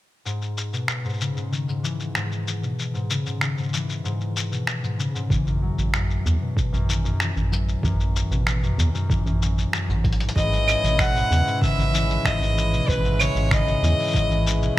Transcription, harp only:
0.25 0.78 G#2 medium
0.73 1.09 B2 medium
1.04 1.25 G#2 medium
1.20 1.41 C#3 medium
1.36 1.66 G#2 medium
1.52 2.67 D#3 medium
1.68 2.14 G#2 medium
1.83 2.67 E3 medium
2.15 2.67 G#2 medium
2.62 2.99 B2 medium
2.94 3.14 G#2 medium
3.10 3.30 C#3 medium
3.26 3.56 G#2 medium
3.41 4.57 D#3 medium
3.57 4.03 G#2 medium
3.73 4.57 E3 medium
4.04 4.57 G#2 medium
4.51 4.88 B2 medium
4.83 5.04 G#2 medium
4.99 5.20 C#3 medium
5.15 5.36 G#2 medium
5.30 6.46 E3 medium
5.46 5.93 F#2 medium
5.62 6.93 F#3 loud
5.94 6.46 F#2 medium
6.41 6.78 B2 medium
6.73 7.03 F#2 medium
6.89 8.36 D#3 medium
7.04 7.35 F#2 medium
7.20 8.36 E3 medium
7.36 7.82 F#2 medium
7.51 8.83 F#3 medium
7.83 8.36 F#2 medium
8.31 8.67 B2 medium
8.62 8.93 F#2 medium
8.78 10.41 D#3 medium
8.94 9.24 F#2 medium
9.10 10.19 E3 medium
9.26 9.72 F#2 medium
9.42 10.41 F#3 medium
9.73 9.93 F#2 medium
9.89 10.35 G#2 medium
10.20 10.41 E3 medium
10.36 10.88 G#2 medium
10.83 11.20 B2 medium
11.15 11.36 G#2 medium
11.31 11.51 C#3 medium
11.46 11.77 G#2 medium
11.62 12.78 D#3 medium
11.78 12.24 G#2 medium
11.93 12.78 E3 loud
12.25 12.78 G#2 medium
12.72 13.09 B2 medium
13.04 13.25 G#2 medium
13.19 13.41 C#3 medium
13.35 13.65 G#2 medium
13.51 14.67 D#3 medium
13.66 14.13 G#2 medium
13.83 14.67 E3 medium
14.14 14.67 G#2 loud
14.61 14.78 B2 medium

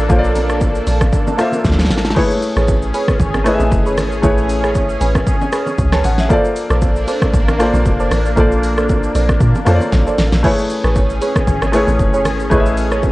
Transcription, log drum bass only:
0.10 0.83 A#1 loud
0.87 1.12 A#1 loud
1.65 1.92 D2 loud
1.91 2.15 A1 medium
2.57 2.92 A1 loud
3.20 3.58 G#1 loud
3.60 3.71 A1 medium
3.72 3.99 F#1 loud
3.98 4.22 G#1 medium
4.24 4.97 A1 loud
5.01 5.26 A1 loud
5.79 6.03 C#2 loud
6.05 6.29 A1 medium
6.71 7.06 A#1 loud
7.34 7.72 A1 loud
7.74 7.85 A#1 loud
7.86 8.10 F1 loud
8.11 8.36 A1 medium
8.37 9.11 A#1 loud
9.15 9.40 A#1 loud
9.40 9.54 A#2 loud
9.67 9.80 F2 loud
9.92 10.06 A#1 loud
10.18 10.32 A1 medium
10.33 10.44 A#1 medium
10.84 11.20 A1 loud
11.47 11.86 G#1 loud
11.88 11.99 A1 medium
11.99 12.27 F#1 loud
12.25 12.50 G#1 medium
12.51 13.11 A1 loud

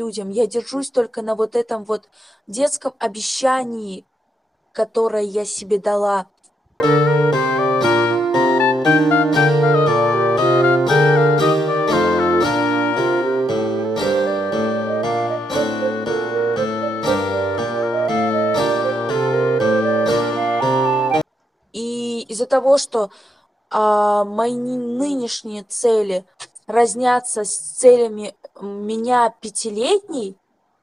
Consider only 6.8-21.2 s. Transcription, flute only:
6.80 7.35 A#4 medium
7.34 7.85 G4 medium
7.84 8.08 F4 medium
8.08 8.57 F4 medium
8.85 9.38 D4 medium
9.36 9.89 A#4 medium
9.88 10.16 A4 medium
10.14 10.39 G4 medium
10.41 10.90 F4 medium
10.91 11.40 A#4 medium
11.40 11.94 G4 medium
11.92 12.46 F4 medium
12.44 12.92 D4 medium
12.97 13.21 F4 medium
13.25 13.86 G4 medium
13.85 14.00 A4 medium
14.01 14.28 C5 medium
14.27 14.86 D5 medium
14.87 15.05 D#5 medium
15.04 15.29 F5 medium
15.29 15.35 D#5 medium
15.56 15.62 D5 medium
15.82 15.88 C5 medium
16.07 16.31 A4 medium
16.32 16.56 A#4 medium
16.57 16.63 C5 medium
16.82 16.88 D5 medium
17.07 17.13 C5 medium
17.32 17.90 D5 medium
17.92 18.10 D#5 medium
18.08 18.32 F5 medium
18.33 18.59 D#5 medium
18.57 18.83 D5 medium
18.84 18.90 C5 medium
19.08 19.35 A4 medium
19.33 19.61 A#4 medium
19.59 19.83 C5 medium
19.83 20.10 D5 medium
20.08 20.34 A#4 medium
20.35 20.62 F5 medium
20.61 20.87 A#5 medium
20.85 21.10 A5 medium
21.10 21.16 G5 medium

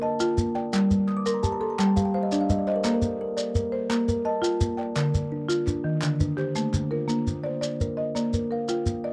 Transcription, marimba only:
0.02 0.55 D#5 medium
0.20 0.55 F4 medium
0.55 0.90 G5 medium
0.73 1.08 G3 medium
1.26 1.61 A#4 medium
1.61 2.14 A4 medium
1.79 2.14 G3 medium
2.15 2.67 C5 medium
2.32 2.67 D4 medium
2.68 3.02 D#5 medium
2.84 3.20 A#3 medium
3.37 3.72 D5 medium
3.72 4.25 C5 medium
3.90 4.25 A#3 medium
4.25 4.78 D#5 medium
4.42 4.78 F4 medium
4.77 5.13 G5 medium
4.96 5.31 D3 medium
5.49 5.84 F4 medium
5.84 6.37 D#3 medium
6.02 6.38 D3 medium
6.37 6.90 G4 medium
6.55 6.91 A3 medium
6.91 7.26 A#4 medium
7.08 7.44 A#3 medium
7.44 7.60 D5 medium
7.61 7.97 D5 medium
7.97 8.51 D#5 medium
8.15 8.51 A#3 medium
8.15 8.68 D5 medium
8.51 9.04 A#4 soft
8.69 9.04 F4 medium
9.04 9.12 D5 medium

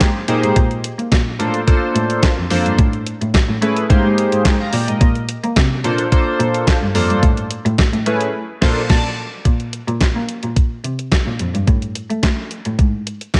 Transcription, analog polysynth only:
0.28 0.56 A#3 loud
0.28 0.56 D#4 loud
0.28 0.56 G4 medium
0.28 0.56 G#4 medium
0.28 0.56 C5 loud
1.39 1.61 A#3 medium
1.39 1.61 D4 medium
1.39 1.61 F4 medium
1.39 1.61 A4 medium
1.39 1.61 C5 loud
1.67 2.31 A#3 medium
1.67 2.31 D4 medium
1.67 2.31 F4 medium
1.67 2.32 A4 medium
1.67 2.32 C5 loud
2.50 2.78 A#3 loud
2.50 2.78 D4 loud
2.50 2.78 F4 medium
2.50 2.78 A4 medium
2.50 2.78 C5 loud
3.61 3.83 A3 medium
3.61 3.83 C#4 medium
3.61 3.83 E4 medium
3.61 3.83 G#4 medium
3.61 3.84 B4 loud
3.89 4.54 A#3 loud
3.89 4.54 D#4 medium
3.89 4.54 G4 medium
3.89 4.54 G#4 medium
3.89 4.45 C5 loud
4.60 4.72 F5 medium
4.60 4.72 A#5 medium
4.73 4.87 D5 medium
4.73 4.87 G5 medium
4.88 5.14 A#4 medium
4.88 5.14 D#5 medium
5.84 6.06 A#3 medium
5.84 6.06 D4 medium
5.84 6.06 F4 medium
5.84 6.06 A4 medium
5.84 6.06 C5 loud
6.11 6.76 A#3 loud
6.11 6.76 D4 medium
6.11 6.76 F4 medium
6.11 6.76 A4 medium
6.11 6.76 C5 loud
6.94 7.23 A#3 loud
6.94 7.23 D4 medium
6.94 7.23 F4 loud
6.94 7.23 A4 medium
6.94 7.23 C5 loud
8.06 8.28 A3 medium
8.06 8.28 C#4 medium
8.06 8.28 E4 medium
8.06 8.28 G#4 medium
8.06 8.28 B4 loud
8.61 8.81 A#3 loud
8.61 8.81 D4 loud
8.61 8.81 F4 loud
8.61 8.81 A4 loud
8.61 8.81 C5 loud
8.90 9.09 D5 loud
8.90 9.09 A5 loud

